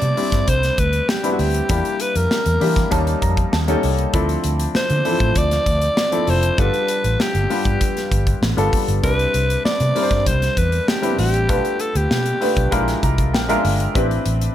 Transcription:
Already playing: grand piano G3 C4 D4 E4, alto saxophone D5
0.02 fingered electric bass C3, closed hi-hat
0.17 grand piano G3 C4 D4 E4, open hi-hat
0.32 fingered electric bass G2, kick, snare, closed hi-hat
0.48 fingered electric bass C2, alto saxophone C5, kick, closed hi-hat
0.63 snare, closed hi-hat
0.78 fingered electric bass D2, alto saxophone B4, kick, closed hi-hat
0.93 closed hi-hat
1.09 alto saxophone G4, snare
1.23 grand piano G3 B3 C4 D4 E4, closed hi-hat
1.33 alto saxophone F#4
1.39 fingered electric bass D2, alto saxophone G4, open hi-hat
1.54 closed hi-hat
1.69 fingered electric bass E2, grand piano G3 A#3 D4 E4 G4, kick, closed hi-hat
1.85 closed hi-hat
2.00 alto saxophone B4, closed hi-hat
2.15 fingered electric bass F2, alto saxophone A#4, closed hi-hat
2.31 snare
2.46 fingered electric bass E2, closed hi-hat
2.60 fingered electric bass E3, grand piano G3 A#3 D4 E4 G4, open hi-hat
2.76 kick, snare, closed hi-hat
2.91 fingered electric bass D#2, grand piano G3 A#3 C#4 D#4 A5, kick, closed hi-hat
3.07 closed hi-hat
3.22 fingered electric bass F2, grand piano A#5, kick, closed hi-hat
3.37 kick, closed hi-hat
3.53 fingered electric bass D#2, grand piano A5, snare
3.68 grand piano G3 A#3 C#4 D#4 A4 G5, closed hi-hat
3.83 fingered electric bass C2, grand piano D#5, open hi-hat
3.99 closed hi-hat
4.13 fingered electric bass D2, grand piano F3 C4 D4 E4 A4, kick, closed hi-hat
4.29 closed hi-hat
4.44 fingered electric bass D2, closed hi-hat
4.60 closed hi-hat
4.75 alto saxophone C5, muted fingered electric bass stroke, snare
4.90 fingered electric bass D3, closed hi-hat
5.05 grand piano E3 C4 D4 E4 A4, open hi-hat
5.11 grand piano F3
5.20 fingered electric bass A2, kick, closed hi-hat
5.35 fingered electric bass D2, alto saxophone D5, kick, closed hi-hat
5.51 snare, closed hi-hat
5.66 fingered electric bass D2, kick, closed hi-hat
5.82 closed hi-hat
5.97 snare
6.12 grand piano F3 C4 D4 E4 A4, closed hi-hat
6.27 fingered electric bass F1, alto saxophone C5, open hi-hat
6.43 closed hi-hat
6.58 fingered electric bass G1, grand piano G3 B3 D4 F4 A4, alto saxophone B4, kick, closed hi-hat
6.74 closed hi-hat
6.88 closed hi-hat
7.04 fingered electric bass A1, closed hi-hat
7.20 alto saxophone G4, snare
7.35 fingered electric bass G1, closed hi-hat
7.50 grand piano G3 B3 D4 F4 B4, open hi-hat
7.65 fingered electric bass G2, kick, closed hi-hat
7.81 kick, closed hi-hat
7.97 snare, closed hi-hat
8.11 fingered electric bass G1, kick, closed hi-hat
8.27 kick, closed hi-hat
8.42 fingered electric bass A1, snare
8.57 fingered electric bass G1, grand piano G3 B3 D4 F4 A4, closed hi-hat
8.73 kick, open hi-hat
8.88 fingered electric bass G1, closed hi-hat
9.03 fingered electric bass C2, grand piano G3 C4 D4 E4 B4, alto saxophone B4, kick, closed hi-hat
9.19 closed hi-hat
9.34 fingered electric bass C2, closed hi-hat
9.50 closed hi-hat
9.65 alto saxophone D5, muted fingered electric bass stroke, snare
9.80 fingered electric bass C3, closed hi-hat
9.95 grand piano G3 C4 D4 E4 A#4, open hi-hat
10.03 grand piano C5
10.11 fingered electric bass G2, kick, snare, closed hi-hat
10.26 fingered electric bass C2, alto saxophone C5, kick, closed hi-hat
10.42 snare, closed hi-hat
10.57 fingered electric bass E2, alto saxophone B4, kick, closed hi-hat
10.72 closed hi-hat
10.88 alto saxophone G4, snare
11.02 grand piano G3 C4 D4 E4 B4, closed hi-hat
11.19 fingered electric bass A1, alto saxophone G4, open hi-hat
11.34 closed hi-hat
11.49 fingered electric bass B1, grand piano A3 B3 D4 F4 B4, kick, closed hi-hat
11.65 closed hi-hat
11.80 alto saxophone A4, closed hi-hat
11.95 fingered electric bass D2, alto saxophone G4, closed hi-hat
12.11 fingered electric bass B2, snare
12.26 closed hi-hat
12.41 grand piano A3 B3 D4 F4 B4, open hi-hat
12.57 fingered electric bass B1, kick, closed hi-hat
12.71 fingered electric bass A#1, grand piano G#3 D4 E4 F4 A#4, kick, closed hi-hat
12.88 snare, closed hi-hat
13.03 fingered electric bass C2, grand piano A#5, kick, closed hi-hat
13.18 kick, closed hi-hat
13.34 fingered electric bass A#1, grand piano G5, snare
13.49 grand piano G#3 D4 F4 A#4 E5 F5, closed hi-hat
13.64 fingered electric bass G1, open hi-hat
13.80 closed hi-hat
13.95 fingered electric bass A1, grand piano C4 D4 E4 G4 B4, kick, closed hi-hat
14.11 closed hi-hat
14.26 fingered electric bass A1, closed hi-hat
14.41 closed hi-hat

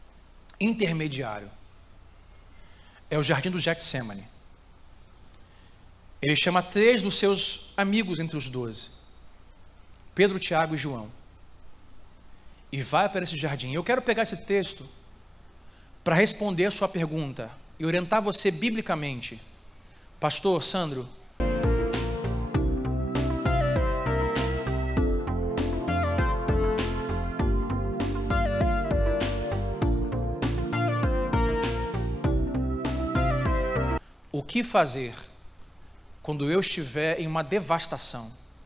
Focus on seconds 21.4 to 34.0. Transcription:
Already playing: analog synth pad D3 F3 A#3 F4, fm electric piano A#3 D4 F4, synth pluck F4, analog synth lead C5, downlifter
21.63 fm bass A#1, synth pluck D4, analog synth lead A#4, kick, closed hi-hat
21.79 synth pluck E4
21.94 fm bass A#1, synth pluck F4, snare, clap, closed hi-hat
22.24 fm bass A#1, synth pluck G4, open hi-hat
22.54 fm bass C2, analog synth pad C3 G3 E5, fm electric piano C4 E4 G4, synth pluck D4, kick, closed hi-hat
22.85 fm bass C2, synth pluck C4, closed hi-hat
23.15 fm bass C2, synth pluck D4, snare, closed hi-hat
23.30 synth pluck E4
23.45 fm bass C3, synth pluck C4, analog synth lead F5, kick, closed hi-hat
23.61 analog synth lead D5
23.76 synth pluck E4, analog synth lead C5, kick, closed hi-hat
24.06 fm bass C2, synth pluck D4, analog synth lead A#4, closed hi-hat
24.21 synth pluck E4
24.36 fm bass C2, synth pluck F4, snare, clap, closed hi-hat
24.67 fm bass C2, synth pluck G4, open hi-hat
24.97 fm bass F1, analog synth pad F3 A3 F4, fm electric piano C4 F4 A4, synth pluck D4, kick, closed hi-hat
25.27 fm bass F1, synth pluck C4, closed hi-hat
25.58 fm bass F1, synth pluck D4, snare, closed hi-hat
25.73 synth pluck E4
25.88 fm bass F2, synth pluck D4, analog synth lead F5, closed hi-hat
26.03 analog synth lead D5
26.18 synth pluck F4, analog synth lead C5, kick, closed hi-hat
26.48 fm bass F1, synth pluck D4, analog synth lead A4, kick, closed hi-hat
26.64 synth pluck E4
26.79 fm bass F1, synth pluck F4, snare, clap, closed hi-hat
27.09 fm bass F1, synth pluck G4, open hi-hat
27.39 fm bass G1, analog synth pad D3 G3 A#3, fm electric piano A#3 F4 G4, synth pluck D4, kick, closed hi-hat
27.70 fm bass G1, synth pluck C4, closed hi-hat
28.00 fm bass G1, synth pluck D4, snare, closed hi-hat
28.15 synth pluck F4
28.30 fm bass G2, synth pluck D4, analog synth lead F5, kick, closed hi-hat
28.45 analog synth lead D5
28.60 synth pluck F4, analog synth lead F5, kick, closed hi-hat
28.84 analog synth lead E5
28.90 fm bass G1, synth pluck D4, analog synth lead D5, kick, closed hi-hat
29.06 synth pluck E4
29.21 fm bass G1, synth pluck F4, snare, clap, closed hi-hat
29.51 fm bass G1, synth pluck G4, open hi-hat
29.82 fm bass A#1, analog synth pad F3, fm electric piano A#3 D4 F4, synth pluck D4, kick, closed hi-hat
30.12 fm bass A#1, synth pluck C4, closed hi-hat
30.42 fm bass A#1, synth pluck D4, snare, closed hi-hat
30.58 synth pluck F4
30.72 fm bass A#2, synth pluck D4, analog synth lead F5, closed hi-hat
30.88 analog synth lead D5
31.03 synth pluck F4, analog synth lead C5, kick, closed hi-hat
31.33 fm bass A#1, synth pluck D4, analog synth lead A#4, kick, closed hi-hat
31.48 synth pluck E4
31.63 fm bass A#1, synth pluck F4, snare, clap, closed hi-hat
31.94 fm bass A#1, synth pluck G4, open hi-hat
32.24 fm bass C2, analog synth pad C3 G3 E5, fm electric piano C4 E4 G4, synth pluck D4, kick, closed hi-hat
32.54 fm bass C2, synth pluck C4, closed hi-hat
32.85 fm bass C2, synth pluck D4, snare, closed hi-hat
33.00 synth pluck E4
33.15 fm bass C3, synth pluck C4, analog synth lead F5, kick, closed hi-hat
33.30 analog synth lead D5
33.45 synth pluck E4, analog synth lead C5, kick, closed hi-hat
33.75 fm bass C2, synth pluck D4, analog synth lead A#4, closed hi-hat
33.91 synth pluck E4

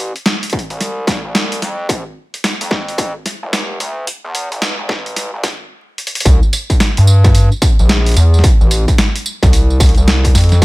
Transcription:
Already playing: analog synth bass A1
0.16 closed hi-hat
0.26 snare, closed hi-hat
0.43 closed hi-hat
0.50 kick, closed hi-hat
0.59 closed hi-hat
0.70 analog synth bass C2, closed hi-hat
0.81 snare, closed hi-hat
1.07 analog synth bass C2, kick, snare, closed hi-hat
1.25 analog synth bass C2
1.35 snare, closed hi-hat
1.52 closed hi-hat
1.62 analog synth bass F2, snare, closed hi-hat
1.89 analog synth bass A#1, kick, closed hi-hat
2.34 closed hi-hat
2.44 snare, closed hi-hat
2.61 analog synth bass F2, closed hi-hat
2.71 kick, snare
2.88 closed hi-hat
2.98 kick, closed hi-hat
3.26 snare, closed hi-hat
3.43 analog synth bass F1
3.53 snare, closed hi-hat
3.80 analog synth bass D2, closed hi-hat
4.07 closed hi-hat
4.24 analog synth bass E2
4.35 closed hi-hat
4.52 analog synth bass A1, closed hi-hat
4.62 snare, closed hi-hat
4.79 analog synth bass A1
4.89 kick, snare
5.06 closed hi-hat
5.16 snare, closed hi-hat
5.34 analog synth bass A1
5.43 kick, snare, closed hi-hat
5.98 closed hi-hat
6.07 closed hi-hat
6.15 closed hi-hat
6.20 closed hi-hat
6.25 analog synth bass C2, kick, closed hi-hat, tambourine
6.43 tambourine
6.53 closed hi-hat, tambourine
6.70 kick, closed hi-hat, tambourine
6.80 snare, closed hi-hat, tambourine
6.97 analog synth bass G2, closed hi-hat, tambourine
7.07 tambourine
7.24 kick, snare, closed hi-hat, tambourine
7.35 closed hi-hat, tambourine
7.52 tambourine
7.62 kick, snare, closed hi-hat, tambourine
7.79 analog synth bass A#1, tambourine
7.89 snare, closed hi-hat, tambourine
8.06 closed hi-hat, tambourine
8.09 closed hi-hat
8.12 closed hi-hat
8.14 closed hi-hat
8.17 analog synth bass E2, closed hi-hat, tambourine
8.34 tambourine
8.39 snare
8.44 kick, closed hi-hat, tambourine
8.61 analog synth bass A1, tambourine
8.71 closed hi-hat, tambourine
8.88 kick, closed hi-hat, tambourine
8.98 snare, closed hi-hat, tambourine
9.16 closed hi-hat, tambourine
9.26 tambourine
9.43 analog synth bass C2, kick, snare, closed hi-hat, tambourine
9.53 closed hi-hat, tambourine
9.70 tambourine
9.80 analog synth bass C2, kick, closed hi-hat, tambourine
9.83 closed hi-hat
9.86 closed hi-hat
9.89 closed hi-hat
9.94 analog synth bass C2, closed hi-hat, tambourine
10.08 snare, closed hi-hat, tambourine
10.24 kick, closed hi-hat, tambourine
10.35 analog synth bass F2, snare, closed hi-hat, tambourine
10.38 closed hi-hat
10.41 closed hi-hat
10.44 closed hi-hat
10.49 snare, closed hi-hat, tambourine

